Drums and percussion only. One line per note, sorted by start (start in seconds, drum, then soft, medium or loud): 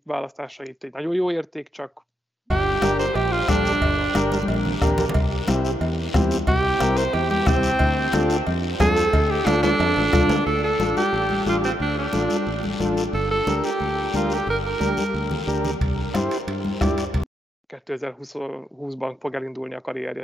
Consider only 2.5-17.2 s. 2.50 long guiro medium
2.82 bombo rim medium
2.82 cowbell medium
2.82 high conga medium
2.82 short guiro medium
2.99 short guiro medium
3.15 cowbell medium
3.15 high conga soft
3.15 long guiro medium
3.48 bombo low medium
3.48 bombo rim medium
3.48 cowbell medium
3.48 high conga medium
3.48 short guiro medium
3.65 short guiro medium
3.82 bombo low medium
3.82 cowbell loud
3.82 long guiro medium
4.15 bombo rim medium
4.15 cowbell medium
4.15 high conga medium
4.15 short guiro medium
4.32 high conga medium
4.32 short guiro medium
4.43 high conga medium
4.48 cowbell medium
4.48 long guiro medium
4.54 high conga medium
4.65 low conga medium
4.82 bombo low medium
4.82 bombo rim medium
4.82 cowbell medium
4.82 short guiro medium
4.87 low conga medium
4.98 low conga loud
4.98 short guiro medium
5.09 low conga loud
5.14 bombo low medium
5.14 cowbell loud
5.14 high conga soft
5.14 long guiro medium
5.48 bombo rim medium
5.48 cowbell medium
5.48 high conga medium
5.48 short guiro medium
5.65 short guiro medium
5.81 cowbell medium
5.81 high conga soft
5.81 long guiro medium
6.14 bombo low medium
6.14 bombo rim medium
6.14 cowbell medium
6.14 high conga medium
6.14 low timbale medium
6.14 short guiro medium
6.31 short guiro medium
6.47 bombo low medium
6.47 cowbell loud
6.47 high conga soft
6.47 long guiro medium
6.80 bombo rim medium
6.80 cowbell medium
6.80 high conga loud
6.80 short guiro medium
6.97 short guiro medium
7.13 cowbell medium
7.13 high conga soft
7.13 long guiro medium
7.31 high conga medium
7.46 bombo low medium
7.46 bombo rim medium
7.46 cowbell medium
7.46 high conga medium
7.46 low conga medium
7.46 short guiro medium
7.63 short guiro medium
7.79 bombo low medium
7.79 cowbell loud
7.79 high conga soft
7.79 long guiro medium
8.13 bombo rim medium
8.13 cowbell medium
8.13 high conga loud
8.13 short guiro medium
8.30 short guiro medium
8.47 cowbell medium
8.47 high conga soft
8.47 long guiro medium
8.80 bombo low medium
8.80 bombo rim medium
8.80 cowbell medium
8.80 high conga medium
8.80 low timbale medium
8.80 short guiro medium
8.97 short guiro medium
9.13 bombo low medium
9.13 cowbell loud
9.13 long guiro medium
9.46 bombo rim medium
9.46 cowbell medium
9.46 high conga medium
9.46 high timbale medium
9.46 short guiro medium
9.63 high conga medium
9.63 high timbale loud
9.63 short guiro medium
9.79 cowbell medium
9.79 high conga soft
9.79 high timbale medium
9.79 long guiro medium
9.96 low timbale medium
10.13 bombo low medium
10.13 bombo rim medium
10.13 cowbell medium
10.13 high conga medium
10.13 low conga medium
10.13 short guiro medium
10.29 low timbale loud
10.29 short guiro medium
10.46 high conga soft
10.46 long guiro medium
10.80 high conga medium
10.80 short guiro medium
10.97 high conga medium
10.97 short guiro medium
11.14 high conga soft
11.14 long guiro medium
11.30 high conga medium
11.46 high conga medium
11.46 short guiro medium
11.64 short guiro medium
11.80 high conga soft
11.80 long guiro medium
12.13 high conga medium
12.13 short guiro medium
12.30 high conga medium
12.30 short guiro medium
12.47 high conga soft
12.47 long guiro medium
12.63 high conga medium
12.80 high conga medium
12.80 short guiro medium
12.97 short guiro medium
13.13 high conga soft
13.13 long guiro medium
13.47 high conga medium
13.47 short guiro medium
13.64 short guiro medium
13.80 high conga soft
13.80 long guiro medium
14.14 high conga medium
14.14 short guiro medium
14.30 short guiro medium
14.47 high conga soft
14.47 long guiro medium
14.81 high conga medium
14.81 short guiro medium
14.97 high conga medium
14.97 short guiro medium
15.15 long guiro medium
15.31 low conga medium
15.48 short guiro medium
15.65 low conga medium
15.65 short guiro medium
15.81 bombo low medium
15.81 high conga soft
15.81 high timbale medium
15.81 long guiro medium
16.14 bombo rim medium
16.14 high conga medium
16.14 high timbale medium
16.14 short guiro medium
16.31 high timbale medium
16.31 short guiro medium
16.48 high conga soft
16.48 high timbale medium
16.48 long guiro medium
16.65 high conga medium
16.81 bombo low medium
16.81 bombo rim medium
16.81 high conga medium
16.81 high timbale medium
16.81 low timbale medium
16.81 short guiro medium
16.98 high timbale medium
16.98 short guiro medium
17.14 bombo low medium
17.14 high conga soft
17.14 high timbale medium
17.14 long guiro medium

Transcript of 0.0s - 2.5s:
választása itt egy nagyon jó érték, csak